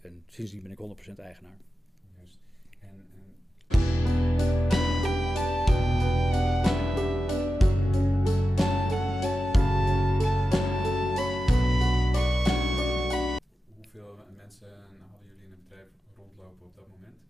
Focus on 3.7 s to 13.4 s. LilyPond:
<<
  \new Staff \with { instrumentName = "Violin" } { \time 6/8 \key e \dorian \tempo 4. = 62 r4. b''8 g''8 a''8 | g''4 fis''8 e''4 r8 | r4. a''8 fis''8 a''8 | a''4 a''8 a''4 b''8 |
b''4 cis'''4. b''8 | }
  \new Staff \with { instrumentName = "Upright piano" } { \time 6/8 \key e \dorian e8 b8 d'8 b'8 g'8 d'8 | b,8 b8 d'8 b'8 g'8 d'8 | fis8 cis'8 a'8 cis''8 a'8 cis''8 | cis8 cis'8 a'8 cis''8 a'8 cis''8 |
b8 fis'8 d''8 fis''8 d''8 fis''8 | }
  \new Staff \with { instrumentName = "Steel-string acoustic guitar" } { \time 6/8 \key e \dorian <e b d' g'>4 <e b d' g'>8 <e b d' g'>4 <b d' g'>8 | <e b d' g'>4 <e b d' g'>8 <e b d' g'>4 <b d' g'>8 | <fis, cis fis a cis' fis'>4 <fis a cis' fis'>8 <fis, cis fis a cis' fis'>4 <fis a cis' fis'>8 | <fis, cis fis a cis' fis'>4 <fis a cis' fis'>8 <fis, cis fis a cis' fis'>4 <fis a cis' fis'>8 |
<b, fis a d' fis'>4 <fis a d' fis'>8 <b, fis a d' fis'>4 <a d' fis'>8 | }
  \new Staff \with { instrumentName = "Fingered electric bass" } { \clef bass \time 6/8 \key e \dorian e,,2. | e,,2. | fis,,2. | fis,,2. |
b,,2. | }
  \new DrumStaff \with { instrumentName = "Drums" } \drummode { \time 6/8 <cymc bd>8 hh8 hh8 <hh sn>8 hh8 hh8 | <hh bd>8 hh8 hh8 <hh sn>8 hh8 hh8 | <hh bd>8 hh8 hh8 <hh sn>8 hh8 hh8 | <hh bd>8 hh8 hh8 <hh sn>8 hh8 hh8 |
<hh bd>8 hh8 hh8 <hh sn>8 hh8 hh8 | }
>>